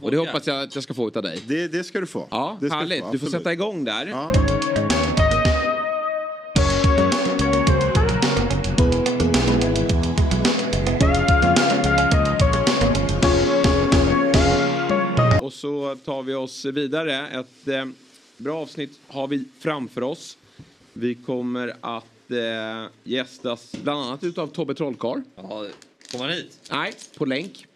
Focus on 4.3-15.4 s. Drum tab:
CC |----------------|x---------------|----------------|----------------|
HH |xxxxxxxx--------|xxxxxxxxxxxxxxxx|xxxxxxxxxxxxxxxx|xxxxxxxxxxxxxxxx|
SD |----o---o-------|----o-------o---|----o-------o---|----o-------o---|
T1 |----------------|----------------|----------------|----------------|
T2 |----------------|----------------|----------------|----------------|
FT |----------------|----------------|----------------|----------------|
BD |o-----o-o-------|o-o-----o-o-----|o-------o-o-----|o-o-----o-o-----|

CC |x-------x-------|
HH |----------------|
SD |o--o-o--o-------|
T1 |------------o---|
T2 |--------------o-|
FT |---------------o|
BD |o--o-o--o-------|